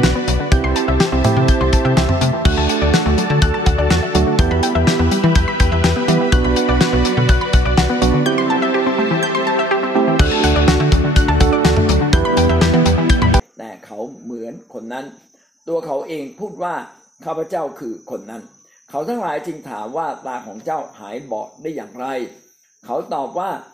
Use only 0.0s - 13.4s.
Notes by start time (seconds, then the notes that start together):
Already playing: F#4 B4 D5 B5
0.03 B1 F#4, snare, closed hi-hat
0.15 B3
0.28 B1 F#3, closed hi-hat
0.40 D3
0.52 C2 C4 E4 G4 C5 E5 A5 G6, kick, closed hi-hat
0.64 C2 C6
0.76 A5, closed hi-hat
0.88 C2 E5
1.00 G4, snare, closed hi-hat
1.12 C2 C4 E4 G4
1.24 A3 C4 E4 G4, closed hi-hat, mid tom
1.36 C3 E3
1.48 G6, kick, closed hi-hat
1.61 C2 C6
1.73 A5, kick, closed hi-hat
1.85 C3 E5
1.97 C2 G4 E5, snare, closed hi-hat
2.09 C4, mid tom
2.21 C3 A3, closed hi-hat
2.33 E3
2.45 D2 A3 D4 F#4 A4 D5 A5 F#6, kick, crash
2.57 D2 A5
2.69 F#5, closed hi-hat
2.82 D2 D5
2.94 F#4, snare, closed hi-hat
3.06 D2 A3
3.18 F#3, closed hi-hat
3.30 D3
3.42 D2 F#6, kick, closed hi-hat
3.54 A5
3.66 D2 F#5, kick, closed hi-hat
3.78 D2 D5
3.90 E2 F#4, snare, closed hi-hat
4.03 A3
4.15 D2 F#3 A3 D4 F#4, closed hi-hat
4.27 D3
4.39 E2 B3 E4 G4 B4 E5 B5 G6, kick, closed hi-hat
4.51 E2 B5
4.63 G5, closed hi-hat
4.75 E2 E5
4.87 G4, snare, closed hi-hat
4.99 E2 B3
5.11 G3, closed hi-hat
5.23 E3
5.35 E2 G6, kick, closed hi-hat
5.48 B5
5.60 E2 G5, kick, closed hi-hat
5.72 E2 E5
5.84 E2 G4, snare, closed hi-hat
5.96 B3
6.08 E3 G3 B3 E4 G4, closed hi-hat
6.20 E3
6.32 B1 B3 D4 F#4 D5 F#6, kick, closed hi-hat
6.44 B1 B5
6.56 F#5, closed hi-hat
6.69 B1 D5
6.81 F#4, snare, closed hi-hat
6.93 B1 B3
7.05 F#3, closed hi-hat
7.17 B2 D3
7.29 B1 F#6, kick, closed hi-hat
7.41 B5
7.53 B1 F#5, kick, closed hi-hat
7.65 B1 D5
7.77 C2 F#4, snare, closed hi-hat
7.90 B3
8.02 B1 F#3 B3 D4 F#4, closed hi-hat
8.14 D3
8.26 C4 E4 G4 C5 E5 A5 G6
8.38 C6
8.50 A5
8.62 E5
8.74 G4
8.86 C4
8.98 A3
9.11 E3
9.23 G6
9.35 C6
9.47 A5
9.59 E5
9.71 G4
9.83 C4
9.95 A3 C4 E4 G4
10.07 E3
10.19 D2 A3 D4 F#4 A4 F#6, kick, crash
10.32 A5
10.43 D2 F#5, closed hi-hat
10.56 D2 D5
10.68 D2 F#4, snare, closed hi-hat
10.80 D3 A3
10.92 D2 F#3, kick, closed hi-hat
11.04 D3
11.16 F#6, kick, closed hi-hat
11.28 D2 A5
11.40 D2 D4 F#4 A4 F#5, kick, closed hi-hat
11.53 D5
11.65 D2 F#4, snare, closed hi-hat
11.77 A3, mid tom
11.89 D2 F#3, closed hi-hat
12.01 D3
12.13 E2 G3 B3 E4 G4 B4 G6, kick, closed hi-hat
12.25 B5
12.37 E2 G5, closed hi-hat
12.49 E2 E5
12.61 E2 G4, snare, closed hi-hat
12.73 E3 B3
12.86 E2 G3, closed hi-hat
12.98 E3
13.09 G6, kick, closed hi-hat
13.22 E2 B5, mid tom
13.34 E4 G4 B4 G5, kick, closed hi-hat